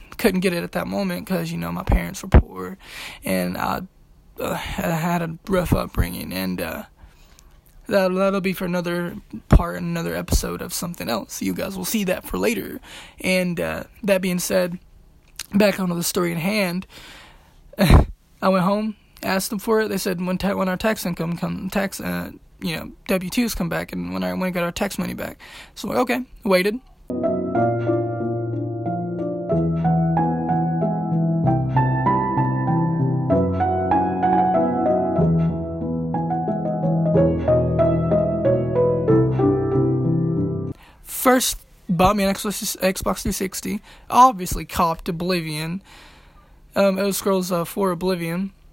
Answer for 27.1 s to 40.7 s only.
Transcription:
felt piano
Already playing: F#2 F#3 B3 C#4 C#5 D#5
27.23 F#3 E5
27.55 A#2 D5 F5
27.87 D4 F4 D5
28.20 A#2
28.53 D4
28.86 F3 F5
29.19 D4 D5
29.49 E2 G#4 E5
29.84 E3 F#5
30.17 B3 G#5
30.49 E3 F#5
30.81 G#3 E5
31.11 E3
31.44 C2 E5 G5
31.75 C3 A5
32.06 G3 B5
32.36 C3 A5
32.67 E3 G5
32.99 C3
33.30 F#2 B4 E5
33.60 F#3 F#5
33.91 C#4 G#5
34.23 F#3 F#5
34.33 G#5
34.38 F#5
34.54 B3 E5
34.86 F#3 D#5
35.16 E2 E5
35.21 G#4
35.49 E3
35.81 B3
36.14 E3 G#5
36.30 F#5
36.47 G#3 E5
36.65 D#5
36.83 E3 C#5
37.06 D#5
37.14 E1 E2 G#4 C#5
37.47 B2 D#5
37.79 E3 E5
38.11 G#3 D#5
38.45 B2 C#5
38.75 B4
39.08 C2 E4 A4
39.39 G2 G4
39.71 C3 E4 G4
40.05 E3
40.37 G2

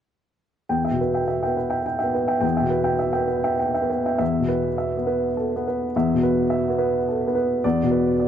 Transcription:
upright piano
0.69 E2 G5
0.85 E5 G5
0.91 B2
1.01 B4
1.14 E5 G5
1.28 E5
1.43 B3 E5 G5
1.57 B4
1.70 E5 G5
1.86 G5
1.99 E5 G5
2.04 B3
2.14 B4
2.28 E5 G5
2.40 E2 G5
2.57 E5 G5
2.61 B2
2.70 B4
2.84 E5 G5
2.99 E5
3.13 E5 G5
3.17 B3
3.28 B4
3.44 E5 G5
3.59 G5
3.74 E5 G5
3.82 B3
3.90 B4
4.06 E5 G5
4.18 E2 E5
4.40 B2
4.49 B4
4.78 E5
4.97 B3
5.07 B4
5.37 A4
5.56 B3
5.68 B4
5.96 E2 E5
6.14 B2
6.23 B4
6.50 E5
6.70 B3
6.78 B4
7.09 A4
7.27 B3
7.35 B4
7.64 E2 D5
7.83 B2
7.91 B4
8.20 D5

